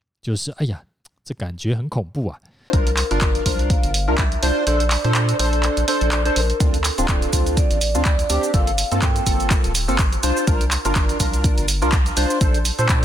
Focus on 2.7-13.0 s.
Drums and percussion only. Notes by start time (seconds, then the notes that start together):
2.73 kick, closed hi-hat
2.87 closed hi-hat
2.97 clap, open hi-hat
3.11 closed hi-hat
3.21 kick, clap, closed hi-hat
3.35 closed hi-hat
3.46 kick, open hi-hat
3.59 closed hi-hat
3.70 kick, closed hi-hat
3.83 closed hi-hat
3.94 open hi-hat
4.18 kick, clap, closed hi-hat
4.32 closed hi-hat
4.43 open hi-hat
4.67 closed hi-hat
4.80 closed hi-hat
4.91 clap, open hi-hat
5.04 closed hi-hat
5.15 clap, closed hi-hat
5.29 closed hi-hat
5.39 open hi-hat
5.53 closed hi-hat
5.63 clap, closed hi-hat
5.77 closed hi-hat
5.88 open hi-hat
6.01 closed hi-hat
6.12 clap, closed hi-hat
6.25 closed hi-hat
6.36 open hi-hat
6.50 closed hi-hat
6.60 kick, closed hi-hat, cabasa
6.74 closed hi-hat, cabasa
6.84 clap, open hi-hat, cabasa
6.98 closed hi-hat, cabasa
7.08 kick, clap, closed hi-hat, cabasa
7.22 closed hi-hat, cabasa
7.33 kick, open hi-hat, cabasa
7.46 closed hi-hat, cabasa
7.57 kick, closed hi-hat, cabasa
7.71 closed hi-hat, cabasa
7.81 open hi-hat, cabasa
7.95 cabasa
8.05 kick, clap, closed hi-hat, cabasa
8.19 closed hi-hat, cabasa
8.30 open hi-hat, cabasa
8.43 cabasa
8.54 kick, closed hi-hat, cabasa
8.67 closed hi-hat, cabasa
8.78 open hi-hat, cabasa
8.92 closed hi-hat, cabasa
9.02 kick, clap, closed hi-hat, cabasa
9.16 closed hi-hat, cabasa
9.26 kick, open hi-hat, cabasa
9.40 closed hi-hat, cabasa
9.50 kick, clap, closed hi-hat, cabasa
9.64 closed hi-hat, cabasa
9.75 open hi-hat, cabasa
9.88 cabasa
9.99 kick, clap, closed hi-hat, cabasa
10.13 closed hi-hat, cabasa
10.23 open hi-hat, cabasa
10.37 cabasa
10.47 kick, closed hi-hat, cabasa
10.61 closed hi-hat, cabasa
10.71 clap, open hi-hat, cabasa
10.85 closed hi-hat, cabasa
10.95 kick, clap, closed hi-hat, cabasa
11.09 closed hi-hat, cabasa
11.20 kick, open hi-hat, cabasa
11.33 closed hi-hat, cabasa
11.44 kick, closed hi-hat, cabasa
11.58 closed hi-hat, cabasa
11.68 open hi-hat, cabasa
11.82 cabasa
11.92 kick, clap, closed hi-hat, cabasa
12.06 closed hi-hat, cabasa
12.17 open hi-hat, cabasa
12.30 cabasa
12.41 kick, closed hi-hat, cabasa
12.54 closed hi-hat, cabasa
12.65 open hi-hat, cabasa
12.79 closed hi-hat, cabasa
12.89 kick, clap, closed hi-hat, cabasa